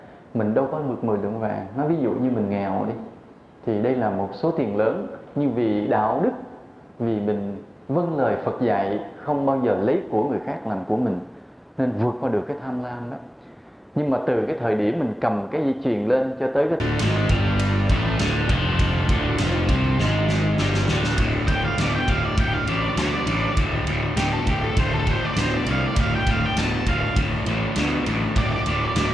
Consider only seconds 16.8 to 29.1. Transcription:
Already playing: picked electric bass D1, overdriven electric guitar D2 D3, tonewheel organ D4 F4 A4 D5
16.99 picked electric bass G#1, overdriven electric guitar G#2 G#3, snare, ride
17.29 picked electric bass G1, overdriven electric guitar G2 G3, kick, ride
17.59 ride
17.89 picked electric bass A1, overdriven electric guitar A2 A3, kick, ride
18.19 picked electric bass D1, overdriven electric guitar D2 D3, snare, ride
18.49 picked electric bass F1, overdriven electric guitar F2 F3, kick, ride
18.79 tonewheel organ D4 F4 A5, kick, ride
19.09 picked electric bass D1, overdriven electric guitar D2 D3, kick, ride
19.38 picked electric bass F1, overdriven electric guitar F2 F3, snare, ride
19.69 picked electric bass C2, overdriven electric guitar C3 C4, kick, ride
19.99 picked electric bass G#1, overdriven electric guitar G#2 G#3, snare
20.29 snare
20.58 picked electric bass G1, overdriven electric guitar G2 G3, snare
20.74 snare
20.88 picked electric bass D1, overdriven electric guitar D2 D3, tonewheel organ G3, snare
20.92 tonewheel organ A3 B3
20.97 tonewheel organ C4 D4
21.03 tonewheel organ E4 F4, snare
21.09 tonewheel organ G4 A4
21.14 picked electric bass D1, tonewheel organ B4 C5, kick, ride
21.18 overdriven electric guitar D2 A2, tonewheel organ D#4 F#4 A#4 D#5
21.38 tonewheel organ D4 F4 A4 D5
21.48 picked electric bass D1, overdriven electric guitar D2 A2, lead electric guitar G5, kick, ride
21.65 lead electric guitar F5
21.78 picked electric bass D1, overdriven electric guitar D2 B2, lead electric guitar D5, snare, ride
21.95 lead electric guitar G5
22.08 picked electric bass D1, overdriven electric guitar D2 A2, lead electric guitar F5, kick, ride
22.24 lead electric guitar D5
22.37 picked electric bass D1, overdriven electric guitar D2 A2, lead electric guitar G5, kick, ride
22.54 lead electric guitar F5
22.67 picked electric bass A1, overdriven electric guitar D2 A2, lead electric guitar D5, ride
22.97 picked electric bass D2, overdriven electric guitar D2 B2, lead electric guitar D5, snare, ride
23.26 picked electric bass A1, overdriven electric guitar D2 A2, ride
23.57 picked electric bass D1, overdriven electric guitar D2 A2, tonewheel organ F4 A4 D5, kick, ride
23.85 picked electric bass D1, overdriven electric guitar D2 A2, ride
24.16 picked electric bass D1, overdriven electric guitar D2 B2, lead electric guitar G4, snare, ride
24.33 lead electric guitar A4
24.47 picked electric bass D1, overdriven electric guitar D2 A2, lead electric guitar G4, kick, ride
24.64 lead electric guitar A4
24.76 picked electric bass D1, overdriven electric guitar D2 A2, lead electric guitar C5, kick, ride
24.94 lead electric guitar A4
25.06 overdriven electric guitar D2 A2, kick, ride
25.11 lead electric guitar C5
25.25 lead electric guitar D5
25.36 picked electric bass D1, overdriven electric guitar D2 B2, lead electric guitar C5, snare, ride
25.56 lead electric guitar D5
25.66 picked electric bass C2, overdriven electric guitar D2 A2, ride
25.71 lead electric guitar F5
25.86 lead electric guitar D5
25.96 picked electric bass D1, overdriven electric guitar D2 A2, tonewheel organ F4 A4 D5, kick, ride
26.01 lead electric guitar F5
26.15 lead electric guitar G5
26.26 picked electric bass D1, overdriven electric guitar D2 A2, kick, ride
26.31 lead electric guitar F5
26.46 lead electric guitar G5
26.56 picked electric bass D1, overdriven electric guitar D2 B2, lead electric guitar A5, snare, ride
26.86 picked electric bass D1, overdriven electric guitar D2 A2, lead electric guitar F5, kick, ride
27.16 picked electric bass D1, overdriven electric guitar D2 A2, kick, ride
27.46 picked electric bass A1, overdriven electric guitar D2 A2, ride
27.76 overdriven electric guitar D2 B2, picked electric bass D2, snare, ride
28.06 picked electric bass A1, overdriven electric guitar D2 A2, ride
28.35 picked electric bass D1, overdriven electric guitar D2 A2, tonewheel organ D4 F4 A4 D5, lead electric guitar D5, kick, ride
28.53 lead electric guitar D5
28.66 picked electric bass D1, overdriven electric guitar D2 A2, ride
28.96 picked electric bass D1, overdriven electric guitar D2 B2, snare, ride

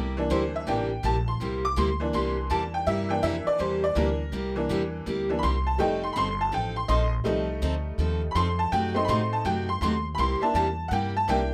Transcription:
Already playing: upright bass C2, steel-string acoustic guitar C3 G3 A#3 E4 G4
0.17 honky-tonk piano E3 A#3 D4
0.30 upright bass D2, steel-string acoustic guitar C3 G3 A#3 E4 G4, honky-tonk piano C5
0.56 honky-tonk piano E5
0.67 upright bass A1, steel-string acoustic guitar C3 G3 A#3 E4 G4, honky-tonk piano E3 A#3 D4 G5
1.03 upright bass A#1, steel-string acoustic guitar C3 G3 A#3 E4 G4, honky-tonk piano A5
1.28 honky-tonk piano C6
1.40 upright bass C2, steel-string acoustic guitar C3 G3 A#3 E4 G4
1.65 honky-tonk piano D6
1.76 upright bass D2, steel-string acoustic guitar C3 G3 A#3 E4 G4, honky-tonk piano C6
2.00 honky-tonk piano E3 A#3 D4
2.13 upright bass C2, steel-string acoustic guitar C3 G3 A#3 E4 G4, honky-tonk piano C6
2.50 upright bass E2, steel-string acoustic guitar C3 G3 A#3 E4 G4, honky-tonk piano A5
2.74 honky-tonk piano G5
2.86 upright bass G2, steel-string acoustic guitar C3 G3 A#3 E4 G4, honky-tonk piano E5
3.09 honky-tonk piano E3 A#3 D4 G5
3.23 upright bass F2, steel-string acoustic guitar C3 G3 A#3 E4 G4, honky-tonk piano E5
3.47 honky-tonk piano D5, muted upright bass stroke
3.58 upright bass E2, steel-string acoustic guitar C3 G3 A#3 E4 G4, honky-tonk piano C5
3.84 honky-tonk piano D5
3.95 upright bass D2, steel-string acoustic guitar C3 G3 A#3 E4 G4, honky-tonk piano E3 A#3 D4 A#4
4.32 upright bass C2, steel-string acoustic guitar C3 G3 A#3 E4 G4
4.56 honky-tonk piano E3 A#3 D4
4.69 upright bass E2, steel-string acoustic guitar C3 G3 A#3 E4 G4
5.06 upright bass D2, steel-string acoustic guitar C3 G3 A#3 E4 G4
5.29 honky-tonk piano E3 A#3 D4
5.39 honky-tonk piano B5
5.43 upright bass C2, steel-string acoustic guitar C3 G3 A#3 E4 G4, honky-tonk piano C6
5.67 honky-tonk piano A5
5.78 upright bass F1, steel-string acoustic guitar F3 C4 D#4 A4, honky-tonk piano G3 A3 D#4 G5
6.03 honky-tonk piano C6
6.13 upright bass G1, steel-string acoustic guitar F3 C4 D#4 A4, honky-tonk piano B5
6.17 honky-tonk piano C6
6.41 honky-tonk piano A5
6.52 upright bass A1, steel-string acoustic guitar F3 C4 D#4 A4, honky-tonk piano G5
6.76 honky-tonk piano C6
6.88 upright bass A#1, steel-string acoustic guitar F3 C4 D#4 A4, honky-tonk piano D#5 C6
7.24 upright bass C2, steel-string acoustic guitar F3 C4 D#4 A4, honky-tonk piano G3 A3 D#4
7.62 upright bass D2, steel-string acoustic guitar F3 C4 D#4 A4
7.98 upright bass D#2, steel-string acoustic guitar F3 C4 D#4 A4
8.31 upright bass F2, honky-tonk piano B5
8.35 steel-string acoustic guitar F3 C4 D#4 A4, honky-tonk piano C6
8.59 honky-tonk piano A5
8.72 upright bass F#2, steel-string acoustic guitar C3 F#3 A3 D#4 F#4, honky-tonk piano G5
8.94 honky-tonk piano A3 C4 D#4 C6
9.05 upright bass A2, steel-string acoustic guitar C3 F#3, honky-tonk piano B5
9.09 steel-string acoustic guitar A3 D#4 F#4, honky-tonk piano C6
9.33 honky-tonk piano A5
9.45 upright bass F#2, steel-string acoustic guitar C3 F#3 A3 D#4 F#4, honky-tonk piano G5
9.69 honky-tonk piano C6
9.81 upright bass D#2, steel-string acoustic guitar C3 F#3 A3 D#4 F#4, honky-tonk piano C6
10.15 upright bass C2, steel-string acoustic guitar C3 G3, honky-tonk piano B5
10.19 steel-string acoustic guitar A#3 E4 G4, honky-tonk piano C6
10.41 honky-tonk piano A#3 D4 E4 A5, muted upright bass stroke
10.54 upright bass E2, steel-string acoustic guitar C3 G3 A#3 E4 G4, honky-tonk piano A5
10.88 upright bass G2, steel-string acoustic guitar C3 G3 A#3 E4, honky-tonk piano F#5
10.92 steel-string acoustic guitar G4, honky-tonk piano G5
11.17 honky-tonk piano A5
11.28 upright bass C2, steel-string acoustic guitar C3 G3 A#3 E4 G4, honky-tonk piano A#3 D4 E4 G5

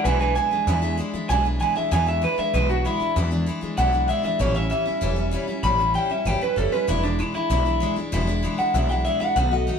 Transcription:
0.04 upright bass B1, steel-string acoustic guitar E2 B2 E3 G#3 D4 E4, clean electric guitar B4 G#5
0.19 steel-string acoustic guitar E3 G#3 D4 E4, clean electric guitar B4 G#5
0.35 steel-string acoustic guitar E3 G#3 D4 E4, clean electric guitar G#5
0.51 steel-string acoustic guitar E3 G#3 D4 E4, muted upright bass stroke
0.67 upright bass E2, steel-string acoustic guitar E2 B2 E3 G#3 D4 E4
0.82 steel-string acoustic guitar E3 G#3 D4 E4
0.97 steel-string acoustic guitar E3 G#3 D4 E4
1.14 steel-string acoustic guitar E3 G#3 D4 E4, muted upright bass stroke
1.29 upright bass B1, steel-string acoustic guitar E2 B2 E3 G#3 D4 E4, clean electric guitar G#5
1.44 steel-string acoustic guitar E3 G#3 D4 E4
1.60 steel-string acoustic guitar E3 G#3 D4 E4, clean electric guitar G#5
1.75 steel-string acoustic guitar E3 G#3 D4 E4, clean electric guitar E5, muted upright bass stroke
1.91 steel-string acoustic guitar E2 B2 E3 G#3 D4 E4, upright bass E2, clean electric guitar G#5
2.06 steel-string acoustic guitar E3 G#3 D4 E4, clean electric guitar E5
2.22 steel-string acoustic guitar E3 G#3 D4 E4, clean electric guitar B4
2.38 steel-string acoustic guitar E3 G#3 D4 E4, clean electric guitar E5, muted upright bass stroke
2.54 upright bass B1, steel-string acoustic guitar E2 B2 E3 G#3 D4 E4, clean electric guitar B4
2.69 steel-string acoustic guitar E3 G#3 D4 E4, clean electric guitar F#4
2.85 steel-string acoustic guitar E3 G#3 D4 E4, clean electric guitar E4
3.00 steel-string acoustic guitar E3 G#3 D4 E4, muted upright bass stroke
3.16 steel-string acoustic guitar E2 B2 E3 G#3 D4 E4, upright bass E2
3.31 steel-string acoustic guitar E3 G#3 D4 E4
3.46 steel-string acoustic guitar E3 G#3 D4 E4
3.61 steel-string acoustic guitar E3 G#3 D4 E4, muted upright bass stroke
3.77 upright bass B1, steel-string acoustic guitar E2 B2 E3 G#3 D4 E4, clean electric guitar F#5
3.93 steel-string acoustic guitar E3 G#3 D4 E4
4.08 steel-string acoustic guitar E3 G#3 D4 E4, clean electric guitar E5
4.23 steel-string acoustic guitar E3 G#3 D4 E4, clean electric guitar E5, muted upright bass stroke
4.39 upright bass A1, steel-string acoustic guitar A2 E3 G3 C#4 E4, clean electric guitar C#5
4.55 steel-string acoustic guitar G3 C#4 E4, clean electric guitar E5
4.70 steel-string acoustic guitar E3 G3 C#4 E4, clean electric guitar E5
4.86 steel-string acoustic guitar G3 C#4 E4, muted upright bass stroke
5.01 upright bass E1, steel-string acoustic guitar A2 E3 G3 C#4 E4
5.16 steel-string acoustic guitar G3 C#4 E4
5.31 steel-string acoustic guitar E3 G3 C#4 E4
5.48 steel-string acoustic guitar G3 C#4 E4, muted upright bass stroke
5.63 upright bass A1, steel-string acoustic guitar A2 E3 G3 C#4 E4, clean electric guitar B5
5.79 steel-string acoustic guitar G3 C#4 E4
5.94 steel-string acoustic guitar E3 G3 C#4 E4, clean electric guitar G5
6.10 steel-string acoustic guitar G3 C#4 E4, clean electric guitar E5, muted upright bass stroke
6.25 upright bass G1, steel-string acoustic guitar A2 E3 G3 C#4 E4, clean electric guitar G5
6.41 steel-string acoustic guitar G3 C#4 E4, clean electric guitar B4
6.56 upright bass F#1, steel-string acoustic guitar E3 G3 C#4 E4, clean electric guitar A4
6.72 steel-string acoustic guitar G3 C#4 E4, clean electric guitar B4, muted upright bass stroke
6.87 upright bass E1, steel-string acoustic guitar E2 B2 E3 G#3 D4 E4, clean electric guitar E4
7.03 steel-string acoustic guitar E3 G#3 D4 E4, clean electric guitar D4
7.19 steel-string acoustic guitar E3 G#3 D4 E4, clean electric guitar E4
7.34 steel-string acoustic guitar E3 G#3 D4 E4, clean electric guitar E4, muted upright bass stroke
7.50 upright bass B1, steel-string acoustic guitar E2 B2 E3 G#3 D4 E4
7.65 steel-string acoustic guitar E3 G#3 D4 E4
7.80 steel-string acoustic guitar E3 G#3 D4 E4
7.96 steel-string acoustic guitar E3 G#3 D4 E4, muted upright bass stroke
8.12 upright bass E1, steel-string acoustic guitar E2 B2 E3 G#3 D4 E4
8.27 steel-string acoustic guitar E3 G#3 D4 E4
8.43 steel-string acoustic guitar E3 G#3 D4 E4
8.58 steel-string acoustic guitar E3 G#3 D4 E4, clean electric guitar F#5, muted upright bass stroke
8.74 upright bass B1, steel-string acoustic guitar E2 B2 E3 G#3 D4 E4, clean electric guitar E5
8.89 steel-string acoustic guitar E3 G#3 D4 E4, clean electric guitar F#5
9.05 steel-string acoustic guitar E3 G#3 D4 E4, clean electric guitar E5
9.20 steel-string acoustic guitar E3 G#3 D4 E4, clean electric guitar F#5, muted upright bass stroke
9.36 upright bass B1, steel-string acoustic guitar B2 D#3 A3 B3 F#4, clean electric guitar F#5
9.51 steel-string acoustic guitar A3 B3 F#4, clean electric guitar D#5
9.67 steel-string acoustic guitar D#3 A3 B3 F#4

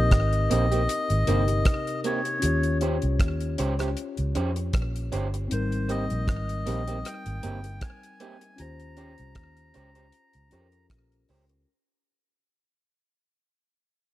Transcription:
Already playing: fingered electric bass A#1, tine electric piano C4 D#4 G4 A#4, melodica D#5
0.11 fingered electric bass G#1, kick, cross-stick, closed hi-hat
0.33 closed hi-hat
0.50 fingered electric bass A#1, clean electric guitar A#3 C4 G4, melodica D#5, closed hi-hat
0.71 clean electric guitar A#3 C4 G4, closed hi-hat
0.89 closed hi-hat
1.10 fingered electric bass G#1, closed hi-hat
1.26 fingered electric bass G1, tine electric piano C3 D#4 G4 A#4, clean electric guitar A#3 C4 G4, closed hi-hat
1.48 muted clean electric guitar stroke, closed hi-hat
1.65 kick, cross-stick, closed hi-hat
1.87 closed hi-hat
2.04 clean electric guitar A#3 C4 G4, melodica C#5, closed hi-hat
2.25 muted clean electric guitar stroke, closed hi-hat
2.40 fingered electric bass D#2, tine electric piano C#4 F4, closed hi-hat
2.44 tine electric piano G4 C#5
2.63 closed hi-hat
2.81 clean electric guitar C#4 G4 C5, closed hi-hat
3.02 fingered electric bass C2, closed hi-hat
3.20 fingered electric bass D#2, kick, cross-stick, closed hi-hat
3.40 closed hi-hat
3.58 fingered electric bass C#2, clean electric guitar C#4 G4 C5, closed hi-hat
3.79 clean electric guitar C#4 G4 C5, cross-stick, closed hi-hat
3.97 closed hi-hat
4.17 fingered electric bass C#2, closed hi-hat
4.35 fingered electric bass F2, clean electric guitar C#4 G4 C5, closed hi-hat
4.56 muted clean electric guitar stroke, closed hi-hat
4.73 fingered electric bass A#1, kick, cross-stick, closed hi-hat
4.96 closed hi-hat
5.12 fingered electric bass G1, clean electric guitar C#4 G4 C5, closed hi-hat
5.34 muted clean electric guitar stroke, closed hi-hat
5.48 fingered electric bass G#1, tine electric piano C4 D#4, melodica C5, closed hi-hat
5.52 tine electric piano G3 A#4
5.72 closed hi-hat
5.89 clean electric guitar A#3 C4 G4, melodica D#5, closed hi-hat
6.10 fingered electric bass A#1, closed hi-hat
6.28 fingered electric bass G#1, kick, cross-stick, closed hi-hat
6.49 closed hi-hat
6.66 fingered electric bass A#1, clean electric guitar A#3 C4 G4, closed hi-hat
6.87 clean electric guitar A#3 C4 G4, closed hi-hat
7.05 melodica G5, cross-stick, closed hi-hat
7.26 fingered electric bass G#1, closed hi-hat
7.43 fingered electric bass G1, clean electric guitar A#3 C4 G4, closed hi-hat
7.64 muted clean electric guitar stroke, closed hi-hat
7.81 melodica G#5, kick, cross-stick, closed hi-hat
8.03 closed hi-hat
8.20 clean electric guitar A#3 C4 G4, closed hi-hat
8.41 muted clean electric guitar stroke, closed hi-hat
8.56 fingered electric bass D#2, tine electric piano C#4 F4 G4, melodica A#5, closed hi-hat
8.62 tine electric piano C5
8.80 closed hi-hat
8.97 clean electric guitar C#4 G4 C5, closed hi-hat
9.18 fingered electric bass C2, closed hi-hat
9.35 fingered electric bass D#2, kick, cross-stick, closed hi-hat
9.57 closed hi-hat
9.74 fingered electric bass C#2, clean electric guitar C#4 G4 C5, closed hi-hat
9.95 clean electric guitar C#4 G4 C5, closed hi-hat
10.12 closed hi-hat
10.33 fingered electric bass C#2, closed hi-hat
10.50 fingered electric bass F2, tine electric piano C#4 F4 G4 A4, clean electric guitar C#4 G4 C5, closed hi-hat
10.60 tine electric piano A#4
10.72 muted clean electric guitar stroke, closed hi-hat
10.90 fingered electric bass A#1, kick, cross-stick, closed hi-hat
11.12 closed hi-hat
11.29 fingered electric bass C#2, clean electric guitar C#4 G4 C5, open hi-hat
11.49 muted clean electric guitar stroke, closed hi-hat

